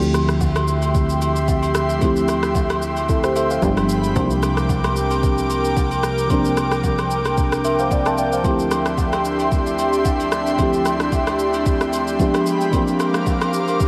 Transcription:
Already playing: analog synth bass D2, fm electric piano F3 A3 C4 E4 G4, analog synth pad G4 E5 G5 C6
0.02 shaker
0.14 cross-stick, high agogo, shaker
0.29 cross-stick, shaker
0.41 kick, low woodblock, shaker
0.56 cross-stick, high agogo, shaker
0.68 shaker
0.82 high agogo, shaker
0.95 kick, shaker
1.09 shaker
1.22 high agogo, shaker
1.36 shaker
1.48 kick, low woodblock, shaker
1.63 high agogo, shaker
1.75 cross-stick, shaker
1.89 shaker
1.99 fm electric piano F3 A3 C4, kick, high agogo, shaker
2.04 fm electric piano E4 G4
2.16 shaker
2.28 cross-stick, high agogo, shaker
2.43 cross-stick, shaker
2.55 kick, low woodblock, shaker
2.70 cross-stick, high agogo, shaker
2.82 shaker
2.97 high agogo, shaker
3.09 fm electric piano E4 A4, kick, shaker
3.24 fm electric piano G4 C5, cross-stick, shaker
3.36 fm electric piano A4 E5, high agogo, shaker
3.50 fm electric piano C5 F5, shaker
3.61 analog synth bass G1, fm electric piano F3 G#3 B3 D4 G4, analog synth pad G#3 B5, kick, low woodblock, shaker
3.77 cross-stick, high agogo, shaker
3.89 shaker
4.04 shaker
4.13 analog synth bass C2, fm electric piano F3 A#3 C4, analog synth pad A#4 D6, kick, high agogo, shaker
4.18 fm electric piano D4 G4
4.31 shaker
4.43 cross-stick, high agogo, shaker
4.57 cross-stick, shaker
4.69 kick, low woodblock, shaker
4.84 cross-stick, high agogo, shaker
4.96 shaker
5.11 high agogo, shaker
5.23 kick, shaker
5.38 shaker
5.50 high agogo, shaker
5.65 shaker
5.76 kick, low woodblock, shaker
5.91 high agogo, shaker
6.03 cross-stick, shaker
6.18 shaker
6.28 fm electric piano F3 A#3 C4, kick, high agogo, shaker
6.32 fm electric piano D4 A#4
6.45 shaker
6.57 cross-stick, high agogo, shaker
6.71 cross-stick, shaker
6.84 kick, low woodblock, shaker
6.99 cross-stick, high agogo, shaker
7.11 shaker
7.25 cross-stick, high agogo, shaker
7.38 kick, shaker
7.52 cross-stick, shaker
7.65 fm electric piano A#4 E5, high agogo, shaker
7.79 fm electric piano C5 F5, shaker
7.91 fm electric piano D5 G5, kick, low woodblock, shaker
8.05 fm electric piano E5 A5, cross-stick, high agogo, shaker
8.18 fm electric piano D5 G5, shaker
8.32 fm electric piano C5 F5, shaker
8.42 fm electric piano D2 F3 A3 C4, analog synth pad D4 G4 E5 C6, kick, high agogo, shaker
8.47 fm electric piano E4 G4
8.59 shaker
8.71 cross-stick, high agogo, shaker
8.86 cross-stick, shaker
8.98 kick, low woodblock, shaker
9.13 cross-stick, high agogo, shaker
9.25 shaker
9.39 high agogo, shaker
9.52 kick, shaker
9.67 shaker
9.79 high agogo, shaker
9.93 shaker
10.05 kick, low woodblock, shaker
10.20 high agogo, shaker
10.32 cross-stick, shaker
10.47 shaker
10.56 fm electric piano D2 F3 A3 C4, kick, high agogo, shaker
10.61 fm electric piano E4 G4
10.73 shaker
10.85 cross-stick, high agogo, shaker
11.00 cross-stick, shaker
11.12 kick, low woodblock, shaker
11.27 cross-stick, high agogo, shaker
11.39 shaker
11.53 high agogo, shaker
11.66 kick, shaker
11.81 cross-stick, shaker
11.93 high agogo, shaker
12.08 shaker
12.19 fm electric piano F3 G#3 B3 D4 G4, analog synth pad G#3 G4 B5, kick, low woodblock, shaker
12.34 cross-stick, high agogo, shaker
12.46 shaker
12.61 shaker
12.71 fm electric piano E3 A#3 C4, analog synth pad C4 A#4 F5 D6, kick, high agogo, shaker
12.75 fm electric piano F3 D4 G4
12.88 shaker
13.00 cross-stick, high agogo, shaker
13.14 cross-stick, shaker
13.26 kick, low woodblock, shaker
13.41 cross-stick, high agogo, shaker
13.54 shaker
13.68 high agogo, shaker
13.80 kick, shaker

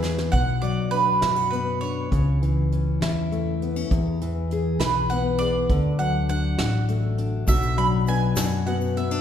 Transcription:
Already playing: upright bass E2, steel-string acoustic guitar E2 E3 B3 G#4, felt piano E4 G#4
0.03 felt piano B3, mandolin G#4, snare
0.18 snare
0.32 upright bass B1, steel-string acoustic guitar B2, mandolin F#5, kick, closed hi-hat
0.62 steel-string acoustic guitar F#3, mandolin D5, closed hi-hat
0.91 steel-string acoustic guitar D4, mandolin B4, closed hi-hat
1.21 upright bass F#2, steel-string acoustic guitar E4, snare, closed hi-hat
1.36 steel-string acoustic guitar F#4
1.51 steel-string acoustic guitar B3, mandolin B4, closed hi-hat
1.81 steel-string acoustic guitar D4, mandolin C#5, closed hi-hat
2.11 upright bass C#2, steel-string acoustic guitar C#3, kick, closed hi-hat
2.42 steel-string acoustic guitar E3, closed hi-hat
2.72 steel-string acoustic guitar C#4, closed hi-hat
3.01 upright bass E2, steel-string acoustic guitar E4, snare, closed hi-hat
3.31 steel-string acoustic guitar A3, closed hi-hat
3.62 steel-string acoustic guitar B3, closed hi-hat
3.76 steel-string acoustic guitar C#4
3.91 steel-string acoustic guitar E2, upright bass E2, kick, closed hi-hat
4.21 steel-string acoustic guitar E3, closed hi-hat
4.51 steel-string acoustic guitar G#4, closed hi-hat
4.79 upright bass B1, steel-string acoustic guitar G#4, mandolin B4, snare, closed hi-hat
5.10 steel-string acoustic guitar B3, mandolin F#5, closed hi-hat
5.39 steel-string acoustic guitar G#4, mandolin D5, closed hi-hat
5.69 upright bass D2, steel-string acoustic guitar D3, kick, closed hi-hat
5.99 steel-string acoustic guitar F#3, mandolin F#5, closed hi-hat
6.29 steel-string acoustic guitar D4, mandolin F#5, closed hi-hat
6.58 upright bass A1, steel-string acoustic guitar F#4, snare, closed hi-hat
6.88 steel-string acoustic guitar A3, closed hi-hat
7.18 steel-string acoustic guitar D4, closed hi-hat
7.47 upright bass B1, steel-string acoustic guitar B2, felt piano F#3 F#4, mandolin E5, kick, closed hi-hat, shaker
7.62 shaker
7.77 steel-string acoustic guitar F#3, felt piano D4, mandolin B5, closed hi-hat
8.07 felt piano B3, steel-string acoustic guitar D4, mandolin G#5, closed hi-hat, shaker
8.36 upright bass F#2, felt piano D4, steel-string acoustic guitar F#4, snare, closed hi-hat, shaker
8.66 steel-string acoustic guitar B3, felt piano F#4, mandolin F#5, closed hi-hat
8.81 shaker
8.97 felt piano B3, steel-string acoustic guitar B3, mandolin E5, closed hi-hat
9.11 steel-string acoustic guitar D4

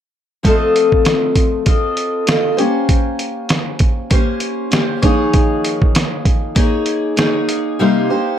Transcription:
0.43 steel-string acoustic guitar F3 A3 C4 F4 A4, kick, closed hi-hat
0.47 steel-string acoustic guitar D#5
0.76 closed hi-hat
0.92 kick
1.05 snare, closed hi-hat
1.36 kick, closed hi-hat
1.66 steel-string acoustic guitar C4 F4 A4 D#5, kick, closed hi-hat
1.97 closed hi-hat
2.27 steel-string acoustic guitar C4 F4 A4 D#5, snare, closed hi-hat
2.57 steel-string acoustic guitar C#4 G4 C5, closed hi-hat
2.61 steel-string acoustic guitar A#3
2.89 kick, closed hi-hat
3.19 closed hi-hat
3.49 snare, closed hi-hat
3.79 kick, closed hi-hat
4.10 steel-string acoustic guitar A#3 C#4 G4 C5, kick, closed hi-hat
4.40 closed hi-hat
4.71 steel-string acoustic guitar A#3 C#4 G4 C5, snare, closed hi-hat
5.02 steel-string acoustic guitar F3 A#3 D#4 G#4 C#5, kick, closed hi-hat
5.07 steel-string acoustic guitar D#3
5.34 kick, closed hi-hat
5.65 closed hi-hat
5.82 kick
5.95 snare, closed hi-hat
6.25 kick, closed hi-hat
6.55 steel-string acoustic guitar A#3 D#4 G#4 C#5, kick, closed hi-hat
6.86 closed hi-hat
7.16 steel-string acoustic guitar A#3 D#4 G#4 C#5, snare, closed hi-hat
7.49 closed hi-hat
7.79 steel-string acoustic guitar C3 G3 A#3 D#4 G4 C5
8.10 steel-string acoustic guitar A#3 D#4 G4 C5

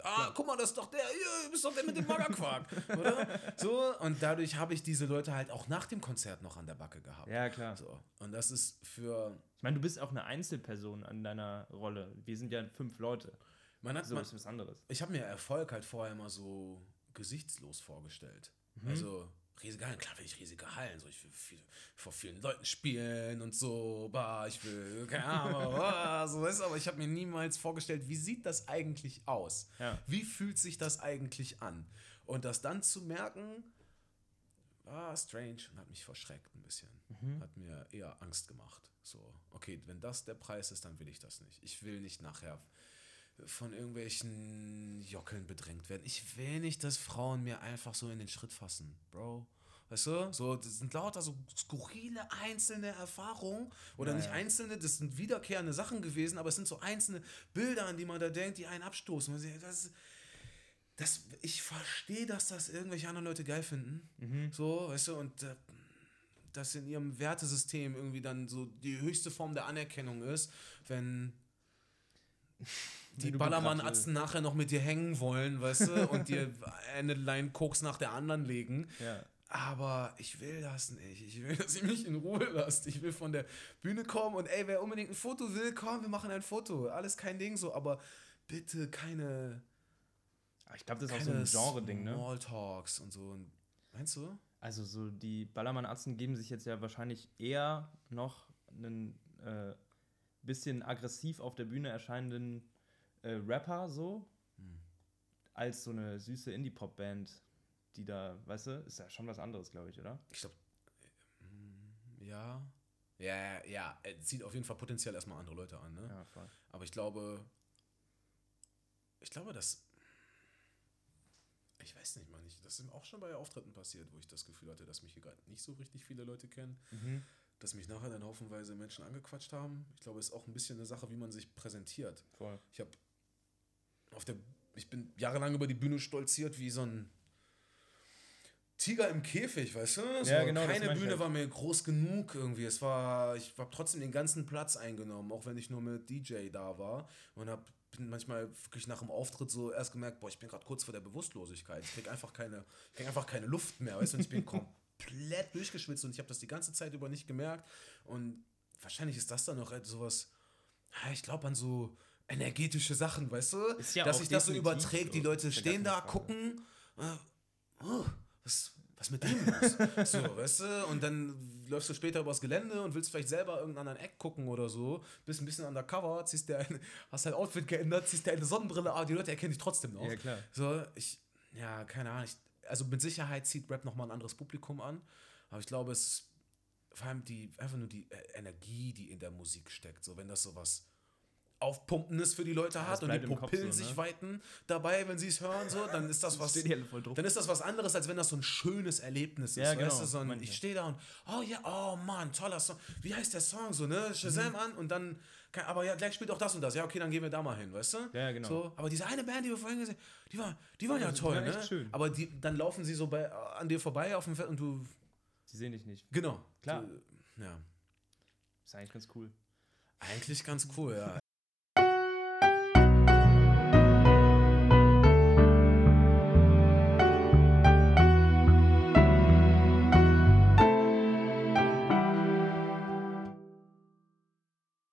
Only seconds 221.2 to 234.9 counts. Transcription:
221.77 grand piano F#4 F#5
222.42 grand piano G4 G5
222.75 picked electric bass B1, string section D#3 B3 F#4, grand piano F#3 B3 D#4 F#4 F#5
223.08 grand piano F#4 F#5
223.25 picked electric bass B1
223.73 picked electric bass A1, grand piano F#3 B3 D#4 D#5
224.05 picked electric bass B1, grand piano B3 B4
224.71 picked electric bass B1, grand piano B3 B4
225.03 picked electric bass D2, string section D3 G3 A3, grand piano A3 A4
225.37 picked electric bass D2, grand piano G3 A3 D4
225.86 picked electric bass D2
226.35 picked electric bass E2
226.99 grand piano F#4 F#5
227.33 picked electric bass D2
227.64 picked electric bass D2, grand piano G4 G5
227.97 picked electric bass E2, string section E3 B3 F#4, grand piano F#4 F#5
228.48 picked electric bass E2
228.95 picked electric bass D2, grand piano F#3 G3 E4 E5
229.29 picked electric bass E2
229.92 picked electric bass E2, grand piano F#4 F#5
230.27 picked electric bass G1
230.58 string section C3 A3 E4, grand piano A3 C4 E4 A4 A5
231.56 grand piano G4 G5
231.90 string section E3 G3 G4, grand piano G3 E4 F#5

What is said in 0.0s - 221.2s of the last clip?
Ah, ja. guck mal, das ist doch der, du bist doch der mit dem Magerquark, oder? So, und dadurch habe ich diese Leute halt auch nach dem Konzert noch an der Backe gehabt. Ja, klar. So. Und das ist für. Ich meine, du bist auch eine Einzelperson an deiner Rolle. Wir sind ja fünf Leute. Man hat, so man, ist was anderes. Ich habe mir Erfolg halt vorher immer so gesichtslos vorgestellt. Mhm. Also riesige Hallen. Klar will ich riesige Hallen. So, ich will viel, vor vielen Leuten spielen und so. Bah, ich will, keine Ahnung, bah, so weißt, aber ich habe mir niemals vorgestellt, wie sieht das eigentlich aus? Ja. Wie fühlt sich das eigentlich an? Und das dann zu merken, war strange und hat mich verschreckt ein bisschen. Mhm. Hat mir eher Angst gemacht. So, okay, wenn das der Preis ist, dann will ich das nicht. Ich will nicht nachher von irgendwelchen Jockeln bedrängt werden. Ich will nicht, dass Frauen mir einfach so in den Schritt fassen, Bro. Weißt du? So, das sind lauter so skurrile einzelne Erfahrungen. Oder ja, nicht einzelne, das sind wiederkehrende Sachen gewesen, aber es sind so einzelne Bilder, an die man da denkt, die einen abstoßen. Das, das, ich verstehe, dass das irgendwelche anderen Leute geil finden. Mhm. So, weißt du, und äh, das in ihrem Wertesystem irgendwie dann so die höchste Form der Anerkennung ist, wenn die Ballermann-Atzen nachher noch mit dir hängen wollen, weißt du, und dir eine Line Koks nach der anderen legen. Ja. Aber ich will das nicht. Ich will, dass ihr mich in Ruhe lasst. Ich will von der Bühne kommen und ey, wer unbedingt ein Foto will, komm, wir machen ein Foto. Alles kein Ding so, aber bitte keine. Ich glaube, das ist auch so ein Genre-Ding, ne? Small Talks und so. Meinst du? Also so die Ballermann-Atzen geben sich jetzt ja wahrscheinlich eher noch einen äh, bisschen aggressiv auf der Bühne erscheinenden äh, Rapper so, als so eine süße Indie-Pop-Band, die da, weißt du, ist ja schon was anderes, glaube ich, oder? Ich glaube, ja. Ja, ja, er zieht auf jeden Fall potenziell erstmal andere Leute an, ne? Ja, voll. Aber ich glaube, ich glaube, dass. Ich weiß nicht, Mann. Ich, das ist auch schon bei Auftritten passiert, wo ich das Gefühl hatte, dass mich hier gerade nicht so richtig viele Leute kennen. Dass mich nachher dann haufenweise Menschen angequatscht haben. Ich glaube, es ist auch ein bisschen eine Sache, wie man sich präsentiert. Voll. Ich habe auf der. Ich bin jahrelang über die Bühne stolziert wie so ein Tiger im Käfig, weißt du? So, Ja, genau, Keine Bühne halt. war mir groß genug irgendwie. Es war, ich habe trotzdem den ganzen Platz eingenommen, auch wenn ich nur mit DJ da war und hab bin manchmal wirklich nach dem Auftritt so erst gemerkt, boah, ich bin gerade kurz vor der Bewusstlosigkeit. Ich krieg einfach keine, ich krieg einfach keine Luft mehr, weißt du? Und ich bin komplett durchgeschwitzt und ich habe das die ganze Zeit über nicht gemerkt. Und wahrscheinlich ist das dann noch halt sowas. ja, Ich glaube an so energetische Sachen, weißt du? Ist ja Dass sich das so überträgt. Die. Leute stehen da, Frage. gucken. Äh, oh, was, was mit dem los? so, weißt du? Und dann läufst du später übers Gelände und willst vielleicht selber irgendeinen anderen Eck gucken oder so. Bist ein bisschen undercover, ziehst dir ein, hast dein Outfit geändert, ziehst dir eine Sonnenbrille an, die Leute erkennen dich trotzdem noch. Ja, klar. So, ich, ja, keine Ahnung. Ich, also mit Sicherheit zieht Rap nochmal ein anderes Publikum an. Aber ich glaube, es ist vor allem die, einfach nur die Energie, die in der Musik steckt. So, wenn das sowas Aufpumpendes für die Leute hat und die Pupillen so, ne? sich weiten dabei, wenn sie es hören, so, dann ist das was. Dann ist das was anderes, als wenn das so ein schönes Erlebnis ist. Ja, weißt genau, du, so ein, ich ja. stehe da und, oh ja, oh Mann, toller Song. Wie heißt der Song so, ne? Shazam Mhm. an und dann, kein- aber ja, gleich spielt auch das und das. Ja, okay, dann gehen wir da mal hin, weißt du? Ja, genau. So, aber diese eine Band, die wir vorhin gesehen haben, die, war, die waren ja die toll, ne? schön. Aber die, dann laufen sie so bei, an dir vorbei auf dem Feld und du, Die sehen dich nicht. genau. Klar. Du, ja. Ist eigentlich ganz cool. Eigentlich ganz cool, ja.